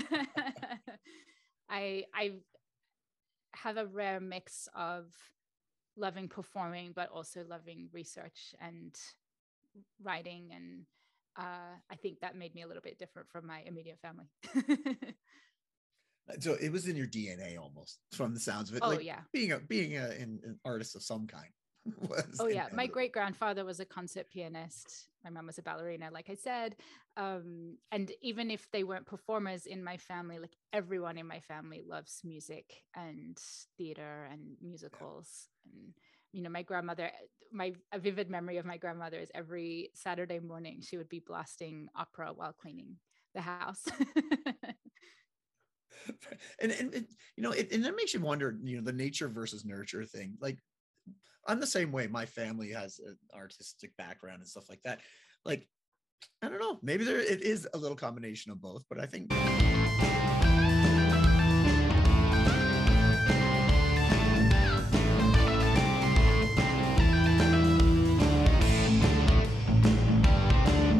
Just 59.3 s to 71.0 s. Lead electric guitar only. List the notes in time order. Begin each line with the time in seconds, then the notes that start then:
Already playing: D6
59.48 C6
59.75 C6
60.44 G5
60.58 A5
60.98 G5
61.13 E5
61.27 G5
61.39 A5
62.33 G5
62.48 G5
62.89 G5
63.29 C6
63.42 C6
63.70 C6
63.97 A5
65.20 C5
65.34 D5
65.48 E5
65.63 A5
65.76 D6
66.03 C6
66.29 C6
67.00 A5
67.13 G5
67.27 A5
67.40 G5
67.53 E5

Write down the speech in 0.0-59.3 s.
I I have a rare mix of loving performing, but also loving research and writing, and uh, I think that made me a little bit different from my immediate family. so it was in your DNA almost from the sounds of it. Oh like yeah, being a being a, an, an artist of some kind. oh yeah, my great grandfather was a concert pianist. My mom was a ballerina, like I said. Um, and even if they weren't performers in my family, like everyone in my family loves music and theater and musicals. Yeah. And you know, my grandmother, my a vivid memory of my grandmother is every Saturday morning she would be blasting opera while cleaning the house. and, and, and, you know it, and that makes you wonder you know the nature versus nurture thing like i'm the same way my family has an artistic background and stuff like that like i don't know maybe there it is a little combination of both but i think